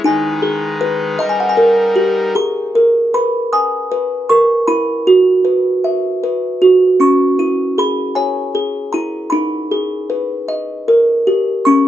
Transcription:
0, 0, Header, 1, 3, 480
1, 0, Start_track
1, 0, Key_signature, 5, "minor"
1, 0, Tempo, 775194
1, 25, Time_signature, 6, 3, 24, 8
1, 7354, End_track
2, 0, Start_track
2, 0, Title_t, "Music box"
2, 0, Program_c, 0, 10
2, 27, Note_on_c, 0, 63, 87
2, 34, Note_on_c, 0, 80, 63
2, 262, Note_on_c, 0, 68, 66
2, 500, Note_on_c, 0, 71, 71
2, 728, Note_off_c, 0, 80, 0
2, 736, Note_off_c, 0, 63, 0
2, 736, Note_off_c, 0, 68, 0
2, 736, Note_on_c, 0, 75, 80
2, 737, Note_off_c, 0, 71, 0
2, 745, Note_on_c, 0, 82, 52
2, 800, Note_on_c, 0, 80, 54
2, 803, Note_off_c, 0, 82, 0
2, 859, Note_off_c, 0, 80, 0
2, 868, Note_on_c, 0, 78, 60
2, 921, Note_off_c, 0, 78, 0
2, 924, Note_on_c, 0, 80, 57
2, 973, Note_on_c, 0, 70, 69
2, 978, Note_off_c, 0, 80, 0
2, 1212, Note_on_c, 0, 67, 64
2, 1456, Note_off_c, 0, 67, 0
2, 1457, Note_off_c, 0, 70, 0
2, 1457, Note_on_c, 0, 68, 63
2, 1458, Note_off_c, 0, 75, 0
2, 1461, Note_on_c, 0, 82, 66
2, 1705, Note_on_c, 0, 70, 59
2, 1945, Note_on_c, 0, 71, 58
2, 1946, Note_on_c, 0, 83, 66
2, 1958, Note_off_c, 0, 82, 0
2, 2054, Note_off_c, 0, 83, 0
2, 2183, Note_on_c, 0, 87, 87
2, 2186, Note_on_c, 0, 80, 67
2, 2417, Note_off_c, 0, 71, 0
2, 2423, Note_off_c, 0, 68, 0
2, 2424, Note_on_c, 0, 71, 63
2, 2655, Note_off_c, 0, 70, 0
2, 2659, Note_on_c, 0, 85, 70
2, 2663, Note_on_c, 0, 70, 54
2, 2679, Note_off_c, 0, 87, 0
2, 2769, Note_off_c, 0, 85, 0
2, 2895, Note_on_c, 0, 83, 62
2, 2896, Note_on_c, 0, 64, 72
2, 2904, Note_off_c, 0, 70, 0
2, 2906, Note_off_c, 0, 71, 0
2, 2907, Note_off_c, 0, 80, 0
2, 3140, Note_on_c, 0, 66, 65
2, 3373, Note_on_c, 0, 71, 68
2, 3414, Note_off_c, 0, 83, 0
2, 3618, Note_on_c, 0, 76, 69
2, 3854, Note_off_c, 0, 71, 0
2, 3856, Note_off_c, 0, 64, 0
2, 3861, Note_on_c, 0, 71, 65
2, 4090, Note_off_c, 0, 66, 0
2, 4097, Note_on_c, 0, 66, 62
2, 4333, Note_on_c, 0, 61, 64
2, 4336, Note_off_c, 0, 76, 0
2, 4337, Note_off_c, 0, 66, 0
2, 4338, Note_off_c, 0, 71, 0
2, 4338, Note_on_c, 0, 85, 84
2, 4576, Note_on_c, 0, 64, 60
2, 4793, Note_off_c, 0, 85, 0
2, 4818, Note_on_c, 0, 68, 67
2, 4824, Note_on_c, 0, 83, 72
2, 5048, Note_on_c, 0, 80, 68
2, 5053, Note_on_c, 0, 73, 67
2, 5067, Note_off_c, 0, 83, 0
2, 5285, Note_off_c, 0, 68, 0
2, 5293, Note_on_c, 0, 68, 64
2, 5294, Note_off_c, 0, 61, 0
2, 5527, Note_on_c, 0, 82, 74
2, 5528, Note_off_c, 0, 64, 0
2, 5535, Note_on_c, 0, 64, 57
2, 5546, Note_off_c, 0, 80, 0
2, 5753, Note_off_c, 0, 82, 0
2, 5758, Note_on_c, 0, 83, 63
2, 5772, Note_off_c, 0, 68, 0
2, 5772, Note_off_c, 0, 73, 0
2, 5773, Note_on_c, 0, 63, 63
2, 5774, Note_off_c, 0, 64, 0
2, 6015, Note_on_c, 0, 68, 57
2, 6252, Note_on_c, 0, 71, 57
2, 6282, Note_off_c, 0, 83, 0
2, 6492, Note_on_c, 0, 75, 60
2, 6496, Note_off_c, 0, 63, 0
2, 6496, Note_off_c, 0, 71, 0
2, 6498, Note_off_c, 0, 68, 0
2, 6738, Note_on_c, 0, 70, 65
2, 6979, Note_on_c, 0, 67, 58
2, 7214, Note_on_c, 0, 85, 65
2, 7222, Note_off_c, 0, 75, 0
2, 7223, Note_off_c, 0, 67, 0
2, 7223, Note_on_c, 0, 61, 70
2, 7224, Note_off_c, 0, 70, 0
2, 7354, Note_off_c, 0, 61, 0
2, 7354, Note_off_c, 0, 85, 0
2, 7354, End_track
3, 0, Start_track
3, 0, Title_t, "Pipe organ"
3, 0, Program_c, 1, 19
3, 28, Note_on_c, 1, 51, 60
3, 32, Note_on_c, 1, 71, 58
3, 33, Note_on_c, 1, 63, 49
3, 35, Note_on_c, 1, 56, 56
3, 730, Note_off_c, 1, 51, 0
3, 732, Note_off_c, 1, 71, 0
3, 733, Note_off_c, 1, 56, 0
3, 738, Note_on_c, 1, 70, 74
3, 742, Note_on_c, 1, 55, 62
3, 1447, Note_off_c, 1, 63, 0
3, 1452, Note_off_c, 1, 70, 0
3, 1454, Note_off_c, 1, 55, 0
3, 7354, End_track
0, 0, End_of_file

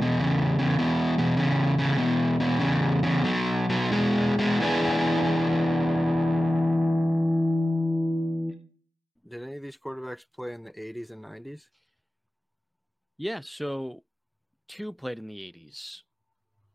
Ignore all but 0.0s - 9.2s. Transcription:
0, 0, Header, 1, 2, 480
1, 0, Start_track
1, 0, Tempo, 591133
1, 1604, Time_signature, 4, 2, 24, 8
1, 1604, Tempo, 634249
1, 2564, Tempo, 685714
1, 3524, Tempo, 718563
1, 6555, End_track
2, 0, Start_track
2, 0, Title_t, "Overdriven electric guitar"
2, 0, Program_c, 0, 29
2, 12, Note_on_c, 0, 40, 70
2, 17, Note_on_c, 0, 47, 90
2, 146, Note_off_c, 0, 40, 0
2, 149, Note_off_c, 0, 47, 0
2, 159, Note_on_c, 0, 40, 79
2, 167, Note_on_c, 0, 49, 82
2, 445, Note_off_c, 0, 40, 0
2, 449, Note_off_c, 0, 49, 0
2, 477, Note_on_c, 0, 40, 73
2, 478, Note_on_c, 0, 49, 83
2, 615, Note_off_c, 0, 40, 0
2, 616, Note_off_c, 0, 49, 0
2, 640, Note_on_c, 0, 40, 77
2, 640, Note_on_c, 0, 47, 88
2, 926, Note_off_c, 0, 47, 0
2, 927, Note_off_c, 0, 40, 0
2, 960, Note_on_c, 0, 40, 80
2, 965, Note_on_c, 0, 47, 88
2, 1099, Note_off_c, 0, 40, 0
2, 1101, Note_off_c, 0, 47, 0
2, 1112, Note_on_c, 0, 40, 78
2, 1116, Note_on_c, 0, 49, 98
2, 1410, Note_off_c, 0, 40, 0
2, 1411, Note_off_c, 0, 49, 0
2, 1449, Note_on_c, 0, 40, 77
2, 1454, Note_on_c, 0, 49, 95
2, 1590, Note_off_c, 0, 40, 0
2, 1593, Note_off_c, 0, 49, 0
2, 1603, Note_on_c, 0, 40, 58
2, 1608, Note_on_c, 0, 47, 70
2, 1889, Note_off_c, 0, 40, 0
2, 1891, Note_off_c, 0, 47, 0
2, 1926, Note_on_c, 0, 40, 81
2, 1929, Note_on_c, 0, 47, 89
2, 2062, Note_off_c, 0, 40, 0
2, 2064, Note_off_c, 0, 47, 0
2, 2072, Note_on_c, 0, 40, 72
2, 2078, Note_on_c, 0, 49, 86
2, 2369, Note_off_c, 0, 40, 0
2, 2371, Note_off_c, 0, 49, 0
2, 2402, Note_on_c, 0, 40, 76
2, 2404, Note_on_c, 0, 49, 79
2, 2547, Note_off_c, 0, 40, 0
2, 2548, Note_off_c, 0, 49, 0
2, 2561, Note_on_c, 0, 47, 74
2, 2567, Note_on_c, 0, 54, 89
2, 2846, Note_off_c, 0, 47, 0
2, 2849, Note_off_c, 0, 54, 0
2, 2881, Note_on_c, 0, 47, 78
2, 2883, Note_on_c, 0, 54, 87
2, 3019, Note_off_c, 0, 47, 0
2, 3020, Note_off_c, 0, 54, 0
2, 3035, Note_on_c, 0, 47, 79
2, 3037, Note_on_c, 0, 56, 84
2, 3330, Note_off_c, 0, 47, 0
2, 3331, Note_off_c, 0, 56, 0
2, 3364, Note_on_c, 0, 47, 75
2, 3367, Note_on_c, 0, 56, 87
2, 3509, Note_off_c, 0, 47, 0
2, 3510, Note_off_c, 0, 56, 0
2, 3514, Note_on_c, 0, 52, 80
2, 3527, Note_on_c, 0, 59, 78
2, 3534, Note_on_c, 0, 62, 81
2, 3542, Note_on_c, 0, 68, 84
2, 6108, Note_off_c, 0, 52, 0
2, 6120, Note_off_c, 0, 59, 0
2, 6127, Note_off_c, 0, 62, 0
2, 6134, Note_off_c, 0, 68, 0
2, 6555, End_track
0, 0, End_of_file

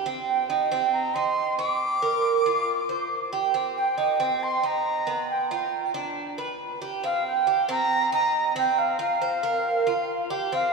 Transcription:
0, 0, Header, 1, 3, 480
1, 0, Start_track
1, 0, Key_signature, -3, "minor"
1, 0, Tempo, 436047
1, 63, Time_signature, 4, 2, 24, 8
1, 11803, End_track
2, 0, Start_track
2, 0, Title_t, "Flute"
2, 0, Program_c, 0, 73
2, 308, Note_on_c, 0, 79, 81
2, 982, Note_off_c, 0, 79, 0
2, 1022, Note_on_c, 0, 82, 86
2, 1260, Note_on_c, 0, 84, 97
2, 1276, Note_off_c, 0, 82, 0
2, 1736, Note_off_c, 0, 84, 0
2, 1743, Note_on_c, 0, 86, 107
2, 3620, Note_off_c, 0, 86, 0
2, 4153, Note_on_c, 0, 79, 88
2, 4881, Note_on_c, 0, 84, 92
2, 4898, Note_off_c, 0, 79, 0
2, 5127, Note_on_c, 0, 82, 99
2, 5143, Note_off_c, 0, 84, 0
2, 5835, Note_off_c, 0, 82, 0
2, 5842, Note_on_c, 0, 79, 85
2, 6057, Note_off_c, 0, 79, 0
2, 6083, Note_on_c, 0, 79, 72
2, 6520, Note_off_c, 0, 79, 0
2, 7753, Note_on_c, 0, 77, 93
2, 7972, Note_off_c, 0, 77, 0
2, 7997, Note_on_c, 0, 79, 94
2, 8437, Note_off_c, 0, 79, 0
2, 8481, Note_on_c, 0, 82, 115
2, 8918, Note_off_c, 0, 82, 0
2, 8958, Note_on_c, 0, 82, 106
2, 9397, Note_off_c, 0, 82, 0
2, 9440, Note_on_c, 0, 79, 100
2, 9673, Note_on_c, 0, 77, 91
2, 9689, Note_off_c, 0, 79, 0
2, 9907, Note_off_c, 0, 77, 0
2, 9916, Note_on_c, 0, 77, 87
2, 11304, Note_off_c, 0, 77, 0
2, 11606, Note_on_c, 0, 77, 96
2, 11803, Note_off_c, 0, 77, 0
2, 11803, End_track
3, 0, Start_track
3, 0, Title_t, "Cuban tres"
3, 0, Program_c, 1, 25
3, 65, Note_on_c, 1, 60, 73
3, 530, Note_off_c, 1, 60, 0
3, 546, Note_on_c, 1, 63, 62
3, 777, Note_off_c, 1, 63, 0
3, 787, Note_on_c, 1, 60, 80
3, 1251, Note_off_c, 1, 60, 0
3, 1273, Note_on_c, 1, 63, 62
3, 1734, Note_off_c, 1, 63, 0
3, 1747, Note_on_c, 1, 60, 76
3, 2211, Note_off_c, 1, 60, 0
3, 2228, Note_on_c, 1, 70, 70
3, 2692, Note_off_c, 1, 70, 0
3, 2707, Note_on_c, 1, 65, 75
3, 3171, Note_off_c, 1, 65, 0
3, 3183, Note_on_c, 1, 72, 65
3, 3649, Note_off_c, 1, 72, 0
3, 3661, Note_on_c, 1, 67, 71
3, 3896, Note_off_c, 1, 67, 0
3, 3898, Note_on_c, 1, 60, 66
3, 4367, Note_off_c, 1, 60, 0
3, 4377, Note_on_c, 1, 63, 63
3, 4613, Note_off_c, 1, 63, 0
3, 4621, Note_on_c, 1, 60, 83
3, 5088, Note_off_c, 1, 60, 0
3, 5101, Note_on_c, 1, 63, 64
3, 5568, Note_off_c, 1, 63, 0
3, 5579, Note_on_c, 1, 59, 79
3, 6047, Note_off_c, 1, 59, 0
3, 6066, Note_on_c, 1, 65, 72
3, 6530, Note_off_c, 1, 65, 0
3, 6542, Note_on_c, 1, 62, 73
3, 7008, Note_off_c, 1, 62, 0
3, 7024, Note_on_c, 1, 71, 67
3, 7489, Note_off_c, 1, 71, 0
3, 7503, Note_on_c, 1, 67, 69
3, 7736, Note_off_c, 1, 67, 0
3, 7744, Note_on_c, 1, 60, 72
3, 8209, Note_off_c, 1, 60, 0
3, 8223, Note_on_c, 1, 67, 68
3, 8456, Note_off_c, 1, 67, 0
3, 8461, Note_on_c, 1, 60, 84
3, 8927, Note_off_c, 1, 60, 0
3, 8943, Note_on_c, 1, 63, 68
3, 9408, Note_off_c, 1, 63, 0
3, 9421, Note_on_c, 1, 60, 85
3, 9887, Note_off_c, 1, 60, 0
3, 9897, Note_on_c, 1, 65, 80
3, 10132, Note_off_c, 1, 65, 0
3, 10144, Note_on_c, 1, 72, 71
3, 10376, Note_off_c, 1, 72, 0
3, 10383, Note_on_c, 1, 70, 75
3, 10848, Note_off_c, 1, 70, 0
3, 10862, Note_on_c, 1, 65, 71
3, 11327, Note_off_c, 1, 65, 0
3, 11342, Note_on_c, 1, 67, 81
3, 11574, Note_off_c, 1, 67, 0
3, 11585, Note_on_c, 1, 60, 71
3, 11803, Note_off_c, 1, 60, 0
3, 11803, End_track
0, 0, End_of_file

